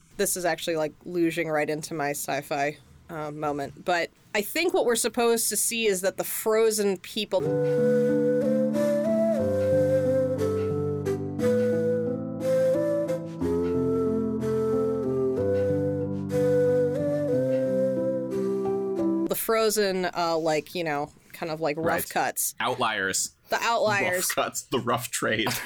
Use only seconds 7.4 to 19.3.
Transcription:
7.45 felt piano D3, shakuhachi B4
7.78 felt piano A3
8.09 felt piano D4
8.42 felt piano A3, shakuhachi C5 D5
8.73 felt piano E4, shakuhachi D5
9.05 felt piano A3, shakuhachi E5
9.38 felt piano G2, shakuhachi C5
9.72 felt piano D3
10.05 felt piano C4
10.37 felt piano G2, shakuhachi A4
10.70 felt piano D3
11.05 felt piano B3, shakuhachi G4
11.39 felt piano A2, shakuhachi B4
11.72 felt piano E3
12.06 felt piano C4
12.40 felt piano E3, shakuhachi C5
12.74 felt piano E4, shakuhachi D5
13.07 felt piano E3, shakuhachi C5
13.41 felt piano F2, shakuhachi G#4
13.58 shakuhachi A4
13.74 felt piano C3
14.06 felt piano A3
14.40 felt piano C3, shakuhachi A4
14.73 felt piano C4
15.03 felt piano C3, shakuhachi G4
15.37 felt piano G2, shakuhachi B4
15.69 felt piano D3
16.01 felt piano G3
16.31 felt piano D3, shakuhachi B4
16.66 felt piano B3
16.96 felt piano D3, shakuhachi D5
17.28 shakuhachi C5
17.33 felt piano C3
17.66 felt piano G3
17.97 felt piano E4
18.31 felt piano G3, shakuhachi G4
18.65 felt piano G4 G5
18.96 felt piano G3 D5, shakuhachi F4
19.00 shakuhachi E4

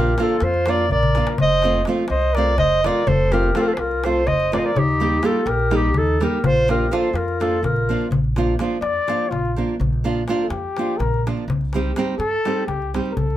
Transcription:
Already playing: upright bass A#1, nylon-string guitar F3 A#3 D4 F4, trumpet G4
0.00 clarinet A#4
0.07 darbuka tek
0.18 nylon-string guitar F3 A#3 D4 F4, trumpet F4, clarinet A4, darbuka tek
0.29 darbuka tek
0.40 upright bass F2, trumpet F4, clarinet C5, darbuka tek
0.54 darbuka tek
0.66 nylon-string guitar F3 A#3 D4 F4, trumpet A#4, darbuka tek
0.70 clarinet D5
0.78 darbuka tek
0.89 upright bass A#1, trumpet A#4, clarinet D5, darbuka dum
1.03 darbuka dum
1.15 nylon-string guitar F3 A#3 D4 F4, darbuka tek
1.27 darbuka tek
1.38 upright bass F1, trumpet C5, clarinet D#5, darbuka dum
1.51 darbuka tek
1.62 nylon-string guitar F3 A3 C4 F4, darbuka tek
1.74 darbuka tek
1.85 nylon-string guitar F3 A3 C4 F4, darbuka tek
2.08 upright bass C2, trumpet C5, clarinet D#5, darbuka tek
2.22 darbuka tek
2.34 nylon-string guitar F3 A3, trumpet A#4, clarinet D5, darbuka tek
2.38 nylon-string guitar C4 F4
2.58 upright bass F1, trumpet C5, clarinet D#5, darbuka tek, darbuka dum
2.72 darbuka tek
2.84 nylon-string guitar F3 A3 C4 F4, trumpet A#4, clarinet D5, darbuka tek
3.07 upright bass F1, trumpet A4, clarinet C5, darbuka dum
3.20 darbuka tek
3.32 nylon-string guitar F3 A3 C4 F4, trumpet G4, clarinet A#4, darbuka tek
3.43 darbuka tek
3.55 nylon-string guitar F3 A3 C4 F4, trumpet F4, clarinet A4, darbuka tek
3.61 trumpet G4, clarinet A#4
3.67 trumpet F4, clarinet A4
3.73 trumpet A4, clarinet C5
3.77 upright bass C2, trumpet F4, clarinet A#4, darbuka tek
3.91 darbuka tek
4.04 nylon-string guitar F3 A3 C4 F4, trumpet A4, clarinet C5, darbuka tek
4.27 upright bass F1, trumpet C5, clarinet D#5, darbuka tek, darbuka dum
4.40 darbuka tek
4.52 nylon-string guitar F3 A3 C4 F4, trumpet A#4, clarinet D5, darbuka tek
4.58 trumpet C5, clarinet D#5
4.64 trumpet A#4, clarinet D5
4.76 upright bass D#2, trumpet D#4, clarinet G4, darbuka dum
4.89 darbuka tek
5.00 nylon-string guitar G3 A#3 D#4 G4, darbuka tek
5.12 darbuka tek
5.22 nylon-string guitar G3 A#3 D#4 G4, trumpet F4, clarinet A4, darbuka tek
5.46 upright bass A#1, trumpet G4, clarinet A#4, darbuka tek
5.59 darbuka tek
5.71 nylon-string guitar G3 A#3 D#4 G4, trumpet D#4, darbuka tek
5.76 clarinet G4
5.94 upright bass D#2, trumpet D#4, clarinet A4, darbuka tek, darbuka dum
6.07 darbuka tek
6.20 nylon-string guitar G3 A#3 D#4 G4, trumpet G4, clarinet A#4, darbuka tek
6.44 upright bass A#1, trumpet F4, clarinet C5, darbuka dum
6.57 darbuka tek
6.68 nylon-string guitar F3 A#3 D4 F4, trumpet G4, clarinet A#4, darbuka tek
6.91 nylon-string guitar F3 A#3 D4 F4, trumpet A4, clarinet C5, darbuka tek
7.13 upright bass F2, trumpet F4, clarinet A#4, darbuka tek
7.28 darbuka tek
7.40 nylon-string guitar F3 A#3 D4 F4, trumpet F4, clarinet A4, darbuka tek
7.63 upright bass A#1, trumpet F4, clarinet A#4, darbuka tek, darbuka dum
7.76 darbuka tek
7.89 nylon-string guitar F3 A#3 D4 F4
8.01 darbuka tek
8.11 upright bass A#1, darbuka dum
8.24 darbuka tek
8.36 nylon-string guitar F3 A#3 D4 F4, darbuka tek
8.59 nylon-string guitar F3 A#3 D4 F4, darbuka tek
8.81 upright bass F2, trumpet D5, darbuka tek
9.08 nylon-string guitar F3 A#3 D4 F4, darbuka tek
9.30 upright bass A#1, trumpet F4, darbuka tek, darbuka dum
9.45 darbuka tek
9.56 nylon-string guitar F3 A#3 D4 F4
9.70 darbuka tek
9.80 upright bass A#1, darbuka dum
9.93 darbuka tek
10.04 nylon-string guitar F3 A#3 D4 F4, darbuka tek
10.28 nylon-string guitar F3 A#3 D4 F4, darbuka tek
10.42 trumpet A4
10.50 upright bass F2, trumpet G4, darbuka tek
10.77 nylon-string guitar F3 A#3 D4 F4, darbuka tek
10.98 upright bass A#1, trumpet A#4, darbuka tek, darbuka dum
11.14 darbuka tek
11.27 nylon-string guitar F3 A#3 D4 F4, darbuka tek
11.37 darbuka tek
11.48 upright bass C2, darbuka dum
11.61 darbuka tek
11.73 nylon-string guitar G3 C4 D#4 G4, darbuka tek
11.96 nylon-string guitar G3 C4 D#4 G4, darbuka tek
12.19 upright bass G2, trumpet A4, darbuka tek
12.45 nylon-string guitar G3 C4 D#4 G4, darbuka tek
12.67 upright bass C2, trumpet G4, darbuka tek, darbuka dum
12.82 darbuka tek
12.94 nylon-string guitar G3 C4 D#4 G4, darbuka tek
13.06 darbuka tek
13.11 trumpet A#4
13.17 upright bass C2, trumpet A4, darbuka dum
13.30 darbuka tek

